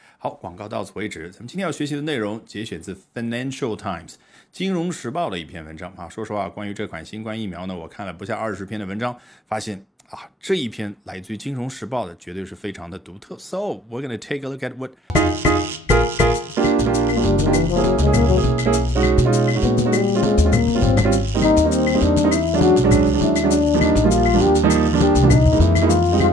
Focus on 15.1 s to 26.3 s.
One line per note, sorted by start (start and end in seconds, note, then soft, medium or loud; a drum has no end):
15.15 15.26 F2 loud
15.15 15.25 D#4 loud
15.15 15.25 F4 medium
15.15 15.25 G#4 medium
15.15 high conga loud
15.15 long guiro loud
15.15 claves loud
15.15 maracas loud
15.45 15.56 F2 medium
15.45 15.55 D#4 loud
15.45 15.55 F4 medium
15.45 15.55 G#4 medium
15.45 high conga loud
15.45 long guiro loud
15.45 claves loud
15.45 maracas medium
15.89 16.01 A#1 medium
15.89 16.00 F4 loud
15.89 16.00 G#4 loud
15.89 16.00 A#4 loud
15.89 high conga loud
15.89 long guiro loud
15.89 claves loud
15.89 maracas loud
16.19 16.31 A#1 loud
16.19 16.29 F4 loud
16.19 16.29 G#4 loud
16.19 16.29 A#4 loud
16.19 high conga loud
16.19 claves loud
16.19 maracas loud
16.34 long guiro medium
16.34 maracas medium
16.50 high conga soft
16.50 maracas soft
16.57 16.78 A#3 medium
16.57 16.78 D4 medium
16.57 16.78 F4 medium
16.57 16.78 G4 medium
16.64 high conga medium
16.64 short guiro medium
16.64 claves medium
16.64 maracas soft
16.79 17.21 A#1 medium
16.79 short guiro medium
16.79 maracas medium
16.86 17.07 A#3 medium
16.86 17.07 D4 medium
16.86 17.08 F4 medium
16.86 17.08 G4 medium
16.94 high conga soft
16.94 long guiro medium
16.94 maracas medium
17.08 17.26 A#3 medium
17.08 high conga soft
17.08 claves medium
17.08 maracas soft
17.16 17.37 A#3 medium
17.16 17.37 D4 medium
17.16 17.38 F4 medium
17.16 17.38 G4 medium
17.24 17.93 F#1 medium
17.24 17.39 G3 medium
17.24 high conga soft
17.24 short guiro medium
17.24 maracas soft
17.39 17.56 D#3 medium
17.39 high conga medium
17.39 short guiro medium
17.39 maracas medium
17.46 17.54 A#3 medium
17.46 17.54 D4 medium
17.46 17.54 F4 medium
17.46 17.54 G4 medium
17.53 17.69 E3 medium
17.53 high conga soft
17.53 long guiro medium
17.53 claves medium
17.53 maracas medium
17.69 17.85 F3 medium
17.69 high conga soft
17.69 maracas soft
17.76 17.97 A#3 medium
17.76 17.97 C#4 medium
17.76 17.97 E4 medium
17.76 17.98 G#4 medium
17.84 17.98 F#3 medium
17.84 high conga medium
17.84 short guiro medium
17.84 maracas soft
17.98 18.40 C#2 medium
17.98 18.15 G#3 medium
17.98 short guiro medium
17.98 maracas medium
18.06 18.27 A#3 medium
18.06 18.27 C#4 medium
18.06 18.27 E4 medium
18.06 18.27 G#4 medium
18.13 18.28 A#3 medium
18.13 high conga soft
18.13 low conga medium
18.13 long guiro medium
18.13 claves medium
18.13 maracas medium
18.29 18.38 F#3 medium
18.29 high conga soft
18.29 low conga medium
18.29 maracas soft
18.36 18.57 A#3 medium
18.36 18.57 C#4 medium
18.36 18.57 E4 medium
18.36 18.58 G#4 medium
18.44 19.13 B1 medium
18.44 high conga medium
18.44 short guiro medium
18.44 maracas soft
18.58 short guiro medium
18.58 claves medium
18.58 maracas medium
18.66 18.73 A#3 medium
18.66 18.74 C#4 medium
18.66 18.74 E4 medium
18.66 18.74 G#4 loud
18.73 high conga soft
18.73 long guiro medium
18.73 maracas loud
18.89 high conga soft
18.89 maracas soft
18.95 19.16 G#3 medium
18.95 19.17 C#4 medium
18.95 19.17 D#4 medium
18.95 19.17 F#4 medium
19.03 high conga medium
19.03 short guiro medium
19.03 claves medium
19.03 maracas soft
19.18 19.60 B2 medium
19.18 short guiro medium
19.18 maracas medium
19.25 19.46 G#3 medium
19.25 19.47 C#4 medium
19.25 19.47 D#4 medium
19.25 19.47 F4 medium
19.33 long guiro medium
19.33 maracas medium
19.48 high conga soft
19.48 claves medium
19.48 maracas soft
19.55 19.76 G#3 medium
19.55 19.76 C#4 medium
19.55 19.76 D#4 medium
19.55 19.77 F#4 medium
19.63 20.32 A#2 medium
19.63 19.95 B3 medium
19.63 high conga soft
19.63 short guiro medium
19.63 maracas soft
19.78 high conga medium
19.78 short guiro medium
19.78 maracas medium
19.85 19.93 G#3 medium
19.85 19.93 C#4 medium
19.85 19.93 D#4 medium
19.85 19.93 F#4 medium
19.93 20.24 G3 medium
19.93 high conga soft
19.93 long guiro medium
19.93 claves medium
19.93 maracas medium
20.08 high conga soft
20.08 maracas soft
20.15 20.36 G#3 medium
20.15 20.36 C4 medium
20.15 20.36 C#4 medium
20.15 20.37 F4 medium
20.23 20.55 G#3 medium
20.23 high conga medium
20.23 short guiro medium
20.23 maracas soft
20.38 20.65 D#2 loud
20.38 short guiro medium
20.38 maracas medium
20.45 20.52 G#3 medium
20.45 20.52 C4 medium
20.45 20.53 C#4 medium
20.45 20.53 F4 medium
20.53 20.84 A#3 medium
20.53 high conga soft
20.53 low conga medium
20.53 long guiro medium
20.53 claves medium
20.53 maracas medium
20.67 20.81 A#1 medium
20.67 high conga medium
20.67 maracas soft
20.74 20.96 G3 medium
20.74 20.96 C4 medium
20.74 20.96 C#4 medium
20.74 20.96 F4 medium
20.82 21.51 G#1 medium
20.82 20.98 C4 medium
20.82 low conga medium
20.82 short guiro medium
20.82 maracas soft
20.97 low conga medium
20.97 short guiro medium
20.97 claves medium
20.97 maracas medium
21.04 21.12 G3 medium
21.04 21.12 C4 medium
21.04 21.12 C#4 medium
21.04 21.12 F4 medium
21.12 high conga soft
21.12 long guiro medium
21.12 maracas medium
21.27 high conga soft
21.27 maracas soft
21.34 21.55 G3 medium
21.34 21.56 A#3 medium
21.34 21.56 C4 medium
21.34 21.56 D#4 medium
21.42 21.73 D#4 medium
21.42 high conga medium
21.42 short guiro medium
21.42 claves medium
21.42 maracas soft
21.57 21.98 D#2 medium
21.57 short guiro medium
21.57 maracas medium
21.64 21.85 G3 medium
21.64 21.85 A#3 medium
21.64 21.86 C4 medium
21.64 21.86 D#4 medium
21.72 22.03 C4 medium
21.72 high conga soft
21.72 long guiro medium
21.72 maracas medium
21.87 high conga soft
21.87 claves medium
21.87 maracas soft
21.94 22.15 G3 medium
21.94 22.15 A#3 medium
21.94 22.15 C4 medium
21.94 22.16 D#4 medium
22.02 22.71 E2 medium
22.02 22.34 D4 medium
22.02 high conga soft
22.02 short guiro medium
22.02 maracas soft
22.16 high conga medium
22.16 short guiro medium
22.16 maracas medium
22.23 22.31 G3 medium
22.23 22.32 A#3 medium
22.23 22.32 C4 medium
22.23 22.32 D#4 medium
22.31 22.62 E4 medium
22.31 high conga soft
22.31 long guiro medium
22.31 claves medium
22.31 maracas medium
22.46 high conga soft
22.46 maracas soft
22.53 22.75 F#3 medium
22.53 22.75 G#3 medium
22.53 22.75 C#4 medium
22.53 22.75 D4 medium
22.61 22.76 F#4 loud
22.61 high conga medium
22.61 short guiro medium
22.61 maracas soft
22.76 23.04 B1 medium
22.76 short guiro medium
22.76 maracas medium
22.84 23.05 F#3 medium
22.84 23.05 G#3 medium
22.84 23.05 C#4 medium
22.84 23.05 D4 medium
22.91 high conga soft
22.91 low conga medium
22.91 long guiro medium
22.91 claves medium
22.91 maracas medium
23.06 23.20 C#2 medium
23.06 high conga soft
23.06 maracas soft
23.14 23.35 F#3 medium
23.14 23.35 G#3 medium
23.14 23.35 C#4 medium
23.14 23.35 D4 medium
23.20 23.90 D#2 medium
23.20 23.53 E4 medium
23.20 high conga medium
23.20 short guiro medium
23.20 maracas soft
23.36 short guiro medium
23.36 claves medium
23.36 maracas medium
23.44 23.51 F#3 medium
23.44 23.51 G#3 medium
23.44 23.51 C#4 medium
23.44 23.52 D4 medium
23.51 23.82 D4 medium
23.51 high conga soft
23.51 long guiro medium
23.51 maracas loud
23.66 high conga soft
23.66 maracas soft
23.74 23.95 F3 medium
23.74 23.95 G3 medium
23.74 23.95 A#3 medium
23.74 23.95 D4 medium
23.81 24.11 D#4 medium
23.81 high conga medium
23.81 short guiro medium
23.81 claves medium
23.81 maracas soft
23.95 24.37 A#1 loud
23.95 short guiro medium
23.95 maracas medium
24.04 24.24 F3 medium
24.04 24.25 G3 medium
24.04 24.25 A#3 medium
24.04 24.25 F4 medium
24.10 24.43 F4 medium
24.10 high conga soft
24.10 long guiro medium
24.10 maracas medium
24.26 high conga soft
24.26 claves medium
24.26 maracas soft
24.34 24.54 F3 medium
24.34 24.54 G3 medium
24.34 24.55 A#3 medium
24.34 24.55 D4 medium
24.40 25.10 D#2 medium
24.40 24.56 G4 medium
24.40 high conga soft
24.40 short guiro medium
24.40 maracas soft
24.55 short guiro medium
24.55 maracas medium
24.64 24.84 F3 medium
24.64 24.84 G3 medium
24.64 24.85 A#3 medium
24.64 24.85 D#4 loud
24.70 high conga soft
24.70 long guiro medium
24.70 claves medium
24.70 maracas loud
24.86 high conga soft
24.86 maracas soft
24.93 25.14 F3 medium
24.93 25.14 G3 medium
24.93 25.14 A#3 medium
24.93 25.15 D4 medium
25.00 25.32 G4 medium
25.00 high conga loud
25.00 short guiro medium
25.00 maracas soft
25.15 25.43 C2 medium
25.15 short guiro medium
25.15 maracas medium
25.23 25.30 F3 medium
25.23 25.31 G3 medium
25.23 25.31 A#3 medium
25.23 25.31 D4 medium
25.30 25.62 D#4 medium
25.30 high conga soft
25.30 low conga medium
25.30 long guiro medium
25.30 claves medium
25.30 maracas medium
25.45 25.59 D#2 medium
25.45 high conga soft
25.45 low conga medium
25.45 maracas soft
25.52 25.73 E3 medium
25.52 25.74 G#3 medium
25.52 25.74 A#3 medium
25.52 25.74 D#4 medium
25.59 26.29 F2 medium
25.59 25.91 E4 medium
25.59 high conga medium
25.59 short guiro medium
25.59 maracas soft
25.75 high conga medium
25.75 short guiro medium
25.75 claves medium
25.75 maracas medium
25.82 25.90 E3 medium
25.82 25.90 G#3 medium
25.82 25.90 A#3 medium
25.82 25.90 D#4 medium
25.89 26.19 F4 medium
25.89 high conga soft
25.89 long guiro medium
25.89 maracas medium
26.06 high conga soft
26.06 maracas soft
26.12 26.33 G3 medium
26.12 26.33 G#3 medium
26.12 26.33 C4 medium
26.12 26.33 D#4 medium
26.20 26.29 F4 medium
26.20 high conga medium
26.20 short guiro medium
26.20 claves medium
26.20 maracas soft